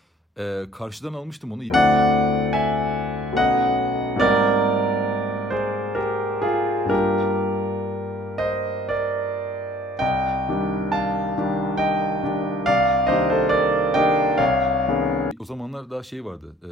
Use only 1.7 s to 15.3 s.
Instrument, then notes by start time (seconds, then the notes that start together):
grand piano
1.70 D2 A3 C4 D4 F#5
1.75 E4 D5
2.53 E5 G#5
3.33 B1 A3 B3 F#5
3.37 C#4 D#4 D#5
4.16 G#2 G3 A#3 C4 D5
4.21 D#4 A#4
5.50 G#4 C5
5.95 G4 A#4
6.42 F4 G#4
6.85 G2 G3 A#3 D4
6.90 F4 G4 A#4
8.38 C5 D#5
8.89 A#4 D5
9.99 C2 D#5 G5
10.49 D#3 G3 D4 G4
10.92 F5 A5
11.38 D#3 G3 D4 G4
11.77 D#5 G5
12.23 D#3 G3 D4 G4
12.66 C2 D5 F5
13.07 D#3 A#3 D4 G4 C5 D#5
13.30 A4 C5
13.49 A#4 D5
13.94 D#3 A#3 D4 G4 D#5 G5
14.38 C2 C#5 F5
14.88 D#3 B3 C#4 G#4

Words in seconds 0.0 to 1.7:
E, karşıdan almıştım onu.